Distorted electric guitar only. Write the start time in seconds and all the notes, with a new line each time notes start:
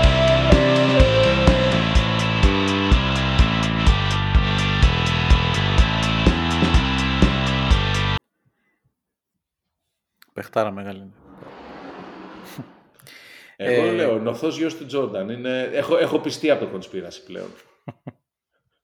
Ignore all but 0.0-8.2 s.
0.04 C3 E3 G3 C4 E4
0.51 C3 E3 G3 C4 E4
0.74 G3 C4 E4
0.98 A2 E3 A3 C4 E4
1.47 E3 A3 C4 E4
1.72 A3 C4 E4
1.96 A2 E3 A3 C4 E4
2.19 A2 E3 A3 C4 E4
2.43 A2 E3 A3 C4 E4
2.67 A2 E3 A3 C4 E4
2.92 C3 E3 G3 C4 E4
3.15 C3 E3 G3 C4 E4
3.39 C3 E3 G3 C4 E4
3.63 C3 E3 G3 C4 E4
3.88 G3 A3 D4 G4
4.12 G3 A3 D4 G4
4.35 G3 A3 D4 G4
4.58 G3 A3 D4 G4
4.82 E2 B2 E3 A3 B3 E4
5.05 E2 B2 E3 A3 B3 E4
5.30 E2 B2 E3 A3 B3 E4
5.53 E2 B2 E3 A3 B3 E4
5.78 A2 E3 A3 C4 E4
6.03 A2 E3 A3 C4 E4
6.27 A2 E3 A3 C4 E4
6.51 A2 E3 A3 C4 E4
6.75 C3 E3 G3 C4 E4
7.00 C3 E3 G3 C4 E4
7.23 C3 E3 G3 C4 E4
7.47 C3 E3 G3 C4 E4
7.70 G3 A3 D4 G4
7.94 G3 A3 D4 G4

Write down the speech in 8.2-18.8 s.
Παιχτάρα μεγάλη είναι. Εγώ Ε, λέω, νοθός γιος του Τζόρνταν. Είναι... Έχω, έχω πιστεί από το κονσπίραση πλέον.